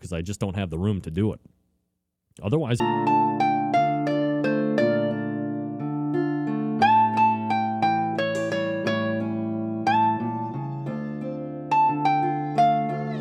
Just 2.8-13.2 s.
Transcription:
Already playing: A#2 D3 A3 D4 F4 A#5
3.07 D4 A5
3.40 G5
3.74 D3 F5
4.07 F4 D5
4.44 A3 C5
4.78 A#2 F4 D5
5.11 D4
5.79 D3
6.14 F4
6.47 A3
6.79 A2 G4 A5
7.13 C#4 A5
7.50 G5
7.82 E3 G5
8.15 E4 C#5
8.35 G4
8.51 G3 C#5
8.84 A2 G4 C#5
9.20 C#4
9.86 A2 A5
10.20 A#2
10.54 C#3
10.86 D2 F4
11.21 C4
11.71 A5
11.89 D3
12.05 G5
12.22 F4
12.55 A3 F5
12.89 D2 F4

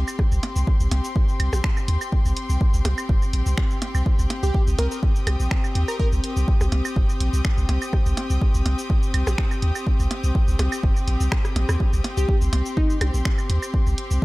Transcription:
Already playing: C4 G4 G5 C6
0.08 cabasa, claves
0.19 kick, percussion blips
0.32 C2, cabasa
0.43 closed hi-hat, percussion blips
0.56 C2, cabasa
0.67 kick
0.80 C2, cabasa
0.91 C2, closed hi-hat, percussion blips
1.04 cabasa
1.16 kick
1.29 cabasa
1.40 C2, closed hi-hat, claves
1.53 A#1, percussion blips, cabasa
1.64 finger snap, kick
1.77 cabasa, claves
1.88 D#2, closed hi-hat
2.01 cabasa, claves
2.12 kick
2.25 C2, cabasa
2.37 closed hi-hat
2.50 C2, cabasa
2.61 kick
2.74 C2, cabasa
2.85 C2, closed hi-hat, percussion blips
2.98 cabasa, claves
3.09 G1, kick
3.22 cabasa
3.33 A#1, closed hi-hat
3.46 C2, cabasa
3.58 finger snap, kick
3.71 cabasa
3.82 closed hi-hat, percussion blips
3.95 C2, cabasa, claves
4.06 kick
4.19 C2, cabasa
4.30 closed hi-hat, percussion blips
4.43 C2 G4, cabasa
4.54 kick
4.67 C2 D#6, cabasa
4.79 C2 A#4, closed hi-hat, percussion blips
4.92 A#4, cabasa
5.03 kick
5.16 cabasa
5.27 C2, closed hi-hat, percussion blips, claves
5.40 A#1, cabasa
5.51 finger snap, kick
5.64 cabasa, claves
5.75 D#2, closed hi-hat
5.88 A#4, cabasa, claves
6.00 A#4, kick
6.12 C2, cabasa
6.24 closed hi-hat
6.37 C2, cabasa
6.48 kick
6.61 C2, percussion blips, cabasa
6.72 C2, closed hi-hat, percussion blips
6.85 cabasa, claves
6.96 G1, kick
7.09 cabasa
7.20 A#1, closed hi-hat
7.33 C2, cabasa
7.45 finger snap, kick
7.58 C2, cabasa
7.69 C2, closed hi-hat, percussion blips
7.82 cabasa, claves
7.93 kick, percussion blips
8.06 C2, cabasa
8.17 closed hi-hat, percussion blips
8.30 C2, cabasa
8.41 kick
8.54 C2, cabasa
8.66 C2, closed hi-hat, percussion blips
8.79 cabasa
8.90 kick
9.03 cabasa
9.14 C2, closed hi-hat, claves
9.27 A#1, percussion blips, cabasa
9.38 finger snap, kick
9.51 cabasa, claves
9.62 D#2, closed hi-hat
9.75 cabasa, claves
9.87 kick
10.00 C2, cabasa
10.11 closed hi-hat, percussion blips
10.24 C2, cabasa
10.35 kick
10.48 C2, cabasa
10.59 C2, closed hi-hat, percussion blips
10.72 cabasa, claves
10.83 G1, kick
10.96 cabasa
11.07 A#1, closed hi-hat
11.20 C2, cabasa
11.32 finger snap, kick, cross-stick
11.45 cross-stick, cabasa
11.56 A#1, closed hi-hat, percussion blips
11.69 D#2, cross-stick, cabasa, claves
11.80 kick
11.93 C2, cabasa
12.04 closed hi-hat, percussion blips
12.17 C2 G4, cabasa
12.29 kick
12.41 C2 C6, cabasa
12.53 C2, closed hi-hat, percussion blips
12.66 cabasa
12.77 D#4, kick
12.90 cabasa
13.01 C2, closed hi-hat, percussion blips, claves
13.14 A#1, cabasa
13.25 finger snap, kick
13.38 cabasa, claves
13.50 D#2, closed hi-hat
13.62 cabasa, claves
13.74 kick
13.87 C2, cabasa
13.98 closed hi-hat
14.11 C2, cabasa

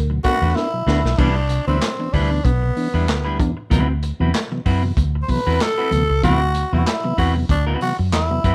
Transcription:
Already playing: D2
0.10 B2 F#3, muted clean electric guitar stroke
0.24 A3 B3 D4 F#4 B4, kick, closed hi-hat, cowbell
0.42 E2 A3 D4 F#4 B4
0.54 B3 D4 E4, muted clean electric guitar stroke, snare, cowbell
0.73 B2 F#3
0.86 D2 A3 B3 D4 F#4 B4, snare
1.04 B1, muted clean electric guitar stroke, snare
1.18 C2 E3 G3 B3 D4 E4 B4, kick, crash
1.36 muted clean electric guitar stroke
1.49 C3, muted clean electric guitar stroke, closed hi-hat
1.67 D2 E3 G3 B3 C4 D4 E4 B4
1.82 muted clean electric guitar stroke, snare, clap, closed hi-hat
1.99 E3 B3 D4, muted clean electric guitar stroke
2.13 D2 C3 G3 D4 E4 B4, kick, open hi-hat
2.31 E3 B3 D4, muted clean electric guitar stroke
2.45 B1 B3 D4, muted clean electric guitar stroke, kick, closed hi-hat
2.62 C3, muted clean electric guitar stroke
2.76 E3 B3 D4, open hi-hat
2.94 E2 G3 D4 E4 B4
3.08 D2, snare, clap, closed hi-hat
3.24 G3 D4 E4 B4
3.39 E2 E3 B3 D4, muted clean electric guitar stroke, kick, closed hi-hat
3.57 muted clean electric guitar stroke
3.70 D2 C3 E3 F#3 B3 C4 E4 F#4 B4, kick, closed hi-hat
3.89 muted clean electric guitar stroke
4.03 muted clean electric guitar stroke, closed hi-hat
4.20 E2 C3 E3 F#3 B3 C4 E4 F#4 B4
4.34 muted clean electric guitar stroke, snare, clap, closed hi-hat
4.51 C3 E3 F#3 B3, muted clean electric guitar stroke
4.66 F#2 C4 E4 F#4 B4, kick, open hi-hat
4.83 C3 E3 F#3 B3, muted clean electric guitar stroke
4.97 D2 F#3 B3, muted clean electric guitar stroke, kick, closed hi-hat
5.15 muted clean electric guitar stroke
5.23 C5
5.28 C3 E3 F#3 B3 B4, kick, open hi-hat
5.46 E2 C4 E4 F#4 B4
5.60 A4, muted clean electric guitar stroke, snare, clap, closed hi-hat
5.78 C4 E4 F#4 B4
5.91 D2 C3 E3 F#3 B3, closed hi-hat
6.10 C#2, muted clean electric guitar stroke
6.23 D2 C3 E3 F#3 B3 C4 E4 F#4 B4, kick, closed hi-hat
6.41 muted clean electric guitar stroke
6.55 muted clean electric guitar stroke, closed hi-hat
6.72 E2 C3 E3 F#3 B3 C4 E4 F#4 B4
6.79 F#4
6.86 E4, muted clean electric guitar stroke, snare, clap, closed hi-hat
7.04 C3 E3 F#3 B3, muted clean electric guitar stroke
7.18 E2 C4 E4 F#4 B4, kick, open hi-hat
7.35 C3 E3 F#3 B3, muted clean electric guitar stroke
7.49 D2 F#3 B3 D4, muted clean electric guitar stroke, kick, closed hi-hat
7.67 C4 E4 F#4 B4
7.81 C3 E3 F#3 B3 F#4, muted clean electric guitar stroke, open hi-hat
7.99 F#2, muted clean electric guitar stroke
8.13 E2 E4, muted clean electric guitar stroke, snare, clap, closed hi-hat
8.30 C3 E3 F#3 B3, muted clean electric guitar stroke
8.44 F#2 C4 E4 F#4 B4, kick, closed hi-hat

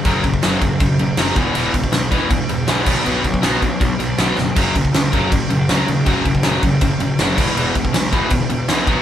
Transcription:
0.05 F#1 F#2 C#3 F#3, kick, crash
0.24 F#1 F#2 C#3, kick, crash
0.34 kick
0.43 F#1 F#2 C#3 F#3, snare, crash
0.61 F#1 F#2 C#3, kick, crash
0.80 F#1 F#2 C#3, kick, crash
0.99 F#1 F#2 C#3, crash
1.17 F#1 F#2 C#3 F#3, snare, crash
1.36 E1 E2 B2 E3, kick, crash
1.54 E1 E2 B2 E3, crash
1.73 E1 E2 B2, kick, crash
1.84 kick
1.92 B1 E2 B2, snare, crash
2.11 E1 E2 B2 E3, kick, crash
2.30 E1 E2 B2, kick, crash
2.49 E1 E2 B2, crash
2.67 B1 E2 B2 E3, snare, crash
2.86 B1 B2 F#3 B3, kick, crash
3.04 B1 B2 F#3 B3, crash
3.23 B1 B2 F#3, kick, crash
3.34 kick
3.42 B1 B2 F#3 B3, snare, crash
3.61 B1 B2 F#3, kick, crash
3.80 B1 B2 F#3, kick, crash
3.99 B1 B2 F#3, crash
4.18 B1 B2 F#3 B3, snare, crash
4.38 F#1 B2 F#3, snare
4.56 F#1 F#2 C#3 F#3, kick, crash
4.75 F#1 F#2 C#3, kick, crash
4.85 kick
4.94 C#2 F#2 C#3, snare, crash
5.12 F#1 F#2 C#3 F#3, kick, crash
5.30 F#1 F#2 C#3, kick, crash
5.50 F#1 F#2 C#3, crash
5.69 C#2 F#2 C#3 F#3, snare, crash
5.87 D#2 F#2 C#3, crash
6.05 F#1 F#2 C#3 F#3, kick, crash
6.24 F#1 F#2 C#3, kick, crash
6.35 kick
6.43 F#1 F#2 C#3 F#3, snare, crash
6.62 F#1 F#2 C#3, kick, crash
6.81 F#1 F#2 C#3, kick, crash
7.00 F#1 F#2 C#3, crash
7.19 F#1 F#2 C#3 F#3, snare, crash
7.37 E1 E2 B2 E3, kick, crash
7.56 E1 E2 B2 E3, crash
7.74 E1 E2 B2, kick, crash
7.85 kick
7.93 B1 E2 B2, snare, crash
8.11 E1 E2 B2 E3, kick, crash
8.30 E1 E2 B2, kick, crash
8.49 E1 E2 B2, crash
8.68 B1 E2 B2 E3, snare, crash
8.87 B1 B2 F#3 B3, kick, crash

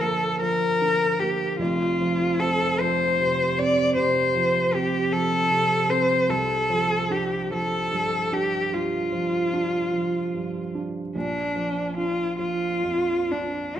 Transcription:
Already playing: D3 F3 A#3
0.01 A#3 A4
0.41 F3 A#4
0.82 D3
1.19 A#3 G4
1.59 F1 F2 F4
2.01 F3
2.39 C4 A4
2.80 F3 C5
3.20 C3
3.59 C4 D5
3.96 C3 C5
4.35 F3
4.73 C4 G4
5.12 F3 A4
5.50 C3
5.89 C4 C5
6.29 C2 A4
6.70 F3
7.10 D4 G4
7.51 F3 A4
7.92 G2
8.32 D4 G4
8.72 G2 F4
9.13 F3
9.53 D4
9.93 F3
10.34 G2
10.75 D4
11.16 A#1 D4
11.56 F3
11.97 D4 F4
12.39 F3 F4
12.84 F2
13.31 D4

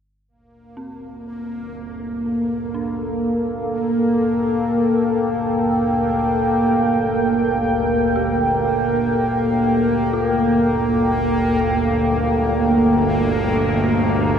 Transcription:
0.27 G1 D2 A#3
0.77 C4
1.70 A4
2.74 D4
3.52 G5
8.16 G4
10.13 F4

